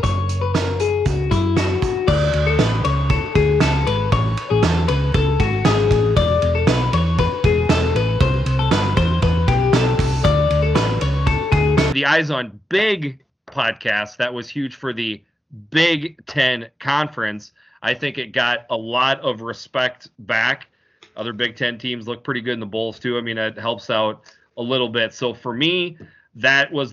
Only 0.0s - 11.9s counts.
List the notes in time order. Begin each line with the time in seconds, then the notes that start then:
0.03 F#1 C#5, kick, closed hi-hat
0.29 closed hi-hat
0.41 B4
0.54 A#4, snare, closed hi-hat
0.80 G#4, closed hi-hat
1.05 C#2 F#4, kick, closed hi-hat
1.31 F#2 E4, kick, closed hi-hat
1.57 F#4, snare, closed hi-hat
1.82 kick, closed hi-hat
2.08 D2 D5, kick, crash
2.33 D2, ride
2.47 A4
2.59 A1 B4, snare, ride
2.85 C#2 C#5, ride
3.10 A4, kick, ride
3.35 D2 G#4, kick, ride
3.60 C#2 A4, snare, ride
3.87 G#1 B4, ride
4.12 A1 C#5, kick, ride
4.37 ride
4.50 A1 G#4
4.63 E2 A4, snare, ride
4.88 C#2 B4, ride
5.14 C#2 A4, kick, ride
5.40 G#1 F#4, kick, ride
5.65 G#1 G#4, snare, ride
5.91 A1, kick, ride
6.17 E1 D5, kick, ride
6.42 E1, ride
6.55 A4
6.67 B1 B4, snare, ride
6.93 E2 C#5, ride
7.18 B4, kick, ride
7.44 E1 G#4, kick, ride
7.69 E1 A4, snare, ride
7.95 A1 B4, ride
8.20 C2 C5, kick, ride
8.46 C2, ride
8.59 A4
8.71 G1 B4, snare, ride
8.97 E2 C5, kick, ride
9.22 E2 B4, kick, ride
9.48 B1 G4, kick, ride
9.73 B1 A4, snare, ride
9.99 C2, kick, open hi-hat, ride
10.24 D2 D5, kick, hi-hat pedal, ride
10.50 D2, ride
10.62 A4
10.75 A1 B4, snare, ride
11.01 C#2 C#5, ride
11.26 A4, kick, ride
11.52 D2 G#4, kick, ride
11.77 C#2 A4, snare, ride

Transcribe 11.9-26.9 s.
the Eyes on Big podcast, that was huge for the Big Ten conference. I think it got a lot of respect back. Other Big Ten teams look pretty good in the bowls too. I mean, it helps out a little bit. So for me, that was